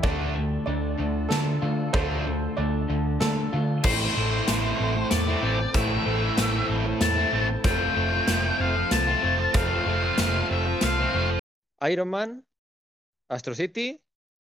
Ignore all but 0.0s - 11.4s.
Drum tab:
CC |------|------|x-----|------|
HH |------|------|--x-x-|x-x-x-|
SD |----o-|----o-|--o-o-|--o-o-|
BD |o-----|o-----|o-----|o-----|

CC |------|------|
HH |x-x-x-|x-x-x-|
SD |--o-o-|--o-o-|
BD |o-----|o-----|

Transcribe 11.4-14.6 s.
Iron Man, Astro City